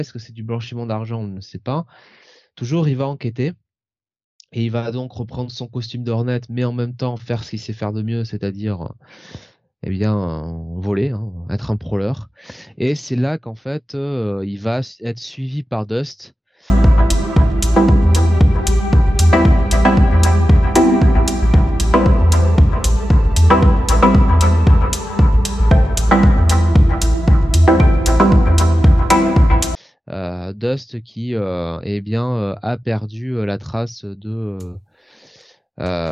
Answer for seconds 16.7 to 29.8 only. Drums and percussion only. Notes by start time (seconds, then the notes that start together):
16.84 kick
17.10 closed hi-hat
17.36 kick
17.62 closed hi-hat
17.89 kick
18.15 closed hi-hat
18.41 kick
18.67 closed hi-hat
18.93 kick
19.19 closed hi-hat
19.45 kick
19.71 closed hi-hat
19.97 kick
20.23 closed hi-hat
20.49 kick
20.75 closed hi-hat
21.02 kick
21.28 closed hi-hat
21.54 kick
21.80 closed hi-hat
22.06 kick
22.32 closed hi-hat
22.58 kick
22.84 closed hi-hat
23.10 kick
23.36 closed hi-hat
23.62 kick
23.89 closed hi-hat
24.15 kick
24.41 closed hi-hat
24.67 kick
24.93 closed hi-hat
25.19 kick
25.45 closed hi-hat
25.71 kick
25.97 closed hi-hat
26.23 kick
26.49 closed hi-hat
26.75 kick
27.02 closed hi-hat
27.28 kick
27.54 closed hi-hat
27.80 kick
28.06 closed hi-hat
28.32 kick
28.58 closed hi-hat
28.84 kick
29.10 closed hi-hat
29.36 kick
29.62 closed hi-hat